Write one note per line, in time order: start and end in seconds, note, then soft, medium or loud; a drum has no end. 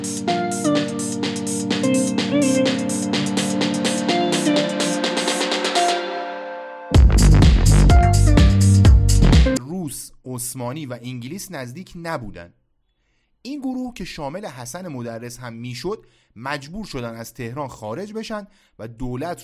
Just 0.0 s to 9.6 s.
0.00 6.90 G3 medium
0.00 6.90 A#3 medium
0.00 6.90 D4 medium
0.00 3.10 A#4 medium
0.00 open hi-hat loud
0.00 riser medium
0.17 closed hi-hat medium
0.27 0.42 F4 medium
0.27 snare medium
0.52 open hi-hat loud
0.64 0.77 D4 medium
0.64 closed hi-hat medium
0.75 snare medium
0.88 closed hi-hat soft
0.99 open hi-hat loud
1.12 closed hi-hat medium
1.23 snare medium
1.36 closed hi-hat medium
1.47 open hi-hat loud
1.60 closed hi-hat medium
1.71 snare medium
1.83 1.96 C4 medium
1.83 closed hi-hat medium
1.94 open hi-hat loud
2.07 closed hi-hat medium
2.18 snare medium
2.31 2.40 D4 medium
2.42 2.50 C4 medium
2.42 open hi-hat loud
2.55 2.62 C4 medium
2.55 closed hi-hat medium
2.66 snare medium
2.79 closed hi-hat soft
2.89 open hi-hat loud
3.02 closed hi-hat medium
3.13 6.90 C5 medium
3.13 snare medium
3.26 closed hi-hat soft
3.37 snare medium
3.37 open hi-hat loud
3.50 closed hi-hat medium
3.61 snare medium
3.74 closed hi-hat medium
3.85 snare medium
3.85 open hi-hat loud
3.98 closed hi-hat medium
4.09 4.23 F4 loud
4.09 snare medium
4.32 snare medium
4.32 open hi-hat loud
4.45 4.58 D4 medium
4.45 closed hi-hat medium
4.56 snare medium
4.69 closed hi-hat soft
4.80 snare medium
4.80 open hi-hat loud
4.93 closed hi-hat medium
5.04 snare medium
5.17 snare medium
5.17 open hi-hat medium
5.28 snare medium
5.28 open hi-hat loud
5.41 snare medium
5.41 closed hi-hat medium
5.51 snare loud
5.64 snare medium
5.64 closed hi-hat medium
5.75 5.84 F4 medium
5.75 snare loud
5.75 open hi-hat loud
5.88 5.95 F4 medium
5.88 snare medium
5.88 closed hi-hat medium
6.94 7.40 G1 loud
6.94 9.57 G3 medium
6.94 9.57 A#3 medium
6.94 9.57 D4 medium
6.94 9.57 A#4 medium
6.94 kick loud
6.94 closed hi-hat medium
6.94 impact medium
6.94 maracas medium
7.18 open hi-hat loud
7.18 maracas loud
7.25 closed hi-hat medium
7.31 maracas soft
7.42 7.64 F1 loud
7.42 kick loud
7.42 snare loud
7.42 closed hi-hat medium
7.42 maracas soft
7.66 8.00 G1 medium
7.66 open hi-hat loud
7.66 maracas loud
7.79 closed hi-hat medium
7.79 maracas soft
7.90 8.04 F4 loud
7.90 kick loud
7.90 closed hi-hat medium
7.90 maracas medium
8.03 8.36 G1 loud
8.03 closed hi-hat medium
8.13 open hi-hat loud
8.13 maracas loud
8.26 8.39 D4 medium
8.26 closed hi-hat medium
8.26 maracas soft
8.37 8.83 G2 loud
8.37 kick loud
8.37 snare loud
8.37 closed hi-hat medium
8.37 maracas medium
8.50 maracas soft
8.61 open hi-hat loud
8.61 maracas loud
8.74 closed hi-hat medium
8.74 maracas soft
8.85 9.20 G1 loud
8.85 kick loud
8.85 closed hi-hat medium
8.85 maracas medium
9.09 open hi-hat loud
9.09 maracas loud
9.15 closed hi-hat medium
9.22 9.31 F1 loud
9.22 snare soft
9.22 maracas soft
9.32 kick loud
9.32 snare loud
9.32 closed hi-hat medium
9.32 maracas medium
9.46 9.57 C4 medium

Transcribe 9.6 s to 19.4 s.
روس، عثمانی و انگلیس نزدیک نبودند. این گروه که شامل حسن مدرس هم می‌شد مجبور شدن از تهران خارج بشن و دولت